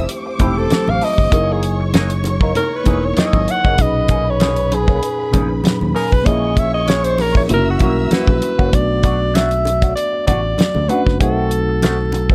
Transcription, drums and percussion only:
0.09 closed hi-hat medium
0.39 kick medium
0.39 closed hi-hat medium
0.39 muted conga soft
0.39 low conga medium
0.70 snare loud
0.70 closed hi-hat medium
0.70 high conga medium
0.88 high conga medium
1.01 open hi-hat medium
1.18 kick medium
1.32 kick loud
1.32 closed hi-hat medium
1.32 muted conga soft
1.63 closed hi-hat medium
1.94 snare loud
1.94 closed hi-hat medium
1.94 high conga medium
2.10 closed hi-hat soft
2.24 closed hi-hat medium
2.24 muted conga soft
2.41 kick medium
2.55 closed hi-hat medium
2.55 low conga medium
2.85 kick medium
2.85 closed hi-hat medium
2.85 muted conga soft
3.17 snare loud
3.17 closed hi-hat medium
3.17 high conga medium
3.33 kick medium
3.33 high conga medium
3.48 closed hi-hat medium
3.65 kick medium
3.78 kick loud
3.78 closed hi-hat medium
4.08 kick loud
4.08 closed hi-hat medium
4.40 snare loud
4.40 closed hi-hat medium
4.40 high conga medium
4.56 closed hi-hat soft
4.72 closed hi-hat medium
4.72 muted conga soft
4.88 kick medium
5.03 closed hi-hat medium
5.33 kick medium
5.33 closed hi-hat medium
5.33 muted conga soft
5.33 low conga medium
5.64 snare loud
5.64 closed hi-hat medium
5.64 high conga medium
5.81 high conga medium
5.96 open hi-hat soft
6.12 kick medium
6.26 kick loud
6.26 closed hi-hat medium
6.57 kick loud
6.57 closed hi-hat medium
6.88 snare loud
6.88 closed hi-hat medium
6.88 high conga medium
7.04 closed hi-hat medium
7.18 open hi-hat soft
7.18 muted conga soft
7.35 kick medium
7.49 closed hi-hat medium
7.49 low conga medium
7.79 kick medium
7.79 closed hi-hat medium
7.79 muted conga medium
8.11 snare loud
8.11 closed hi-hat medium
8.11 high conga medium
8.27 kick medium
8.27 high conga medium
8.42 closed hi-hat medium
8.59 kick medium
8.73 kick loud
8.73 closed hi-hat medium
8.73 muted conga soft
9.03 kick medium
9.03 closed hi-hat medium
9.35 snare medium
9.35 closed hi-hat medium
9.35 high conga medium
9.51 closed hi-hat soft
9.65 closed hi-hat medium
9.65 muted conga soft
9.82 kick medium
9.82 closed hi-hat medium
9.97 closed hi-hat medium
10.28 kick medium
10.28 closed hi-hat medium
10.28 muted conga soft
10.28 low conga medium
10.58 snare loud
10.58 closed hi-hat medium
10.58 high conga medium
10.74 high conga medium
10.89 closed hi-hat medium
11.07 kick medium
11.07 snare soft
11.21 kick loud
11.21 closed hi-hat medium
11.51 closed hi-hat medium
11.82 snare loud
11.82 closed hi-hat medium
11.82 high conga medium
12.12 closed hi-hat medium
12.12 muted conga soft
12.30 kick medium

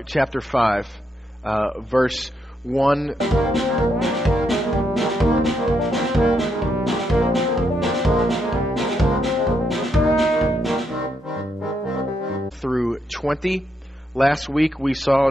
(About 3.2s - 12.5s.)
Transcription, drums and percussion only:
3.31 kick medium
3.54 snare medium
3.78 kick medium
4.01 snare medium
4.13 snare medium
4.25 kick loud
4.49 snare medium
4.61 snare soft
4.73 kick medium
4.96 snare medium
5.08 snare medium
5.20 kick medium
5.44 snare medium
5.68 kick medium
5.80 snare soft
5.92 snare medium
6.03 snare medium
6.15 kick medium
6.38 snare medium
6.62 kick medium
6.86 snare medium
6.98 snare medium
7.10 kick medium
7.34 snare medium
7.58 kick medium
7.81 snare medium
7.93 snare medium
8.05 kick medium
8.17 snare soft
8.29 snare medium
8.53 kick medium
8.76 snare medium
8.88 snare medium
9.00 kick loud
9.22 snare medium
9.47 kick medium
9.70 snare medium
9.82 snare medium
9.94 kick loud
10.17 snare medium
10.30 snare soft
10.41 kick medium
10.64 snare medium
10.77 snare medium

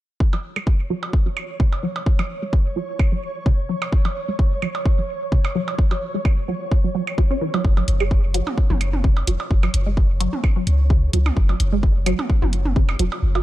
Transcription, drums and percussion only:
0.20 kick loud
0.33 percussion blips medium
0.56 percussion blips medium
0.67 kick loud
1.03 percussion blips soft
1.13 kick loud
1.37 percussion blips medium
1.60 kick loud
1.72 percussion blips medium
1.96 percussion blips medium
2.06 kick loud
2.19 percussion blips medium
2.53 kick loud
2.99 kick loud
2.99 percussion blips medium
3.46 kick loud
3.82 percussion blips medium
3.92 kick loud
4.05 percussion blips medium
4.39 kick loud
4.62 percussion blips medium
4.75 percussion blips medium
4.86 kick loud
5.32 kick loud
5.45 percussion blips medium
5.68 percussion blips medium
5.79 kick loud
5.91 percussion blips medium
6.25 kick loud
6.25 percussion blips medium
6.72 kick loud
7.07 percussion blips medium
7.18 kick loud
7.54 percussion blips medium
7.65 kick loud
7.77 percussion blips medium
7.88 closed hi-hat medium
8.00 percussion blips medium
8.11 kick loud
8.34 closed hi-hat medium
8.47 mid tom medium
8.47 percussion blips medium
8.58 kick loud
8.70 mid tom medium
8.81 closed hi-hat medium
8.81 percussion blips medium
8.93 mid tom medium
9.04 kick loud
9.17 percussion blips medium
9.27 closed hi-hat medium
9.40 percussion blips medium
9.51 kick loud
9.63 percussion blips medium
9.74 closed hi-hat medium
9.97 kick loud
10.20 closed hi-hat medium
10.33 mid tom medium
10.44 kick loud
10.44 percussion blips medium
10.67 closed hi-hat medium
10.90 kick loud
11.13 closed hi-hat medium
11.26 mid tom medium
11.26 percussion blips medium
11.37 kick loud
11.49 percussion blips medium
11.60 closed hi-hat medium
11.83 kick loud
12.06 closed hi-hat medium
12.06 percussion blips medium
12.19 mid tom medium
12.19 percussion blips soft
12.30 kick loud
12.42 mid tom medium
12.53 closed hi-hat medium
12.65 mid tom medium
12.76 kick loud
12.89 percussion blips medium
12.99 closed hi-hat medium
13.12 percussion blips medium
13.35 percussion blips medium

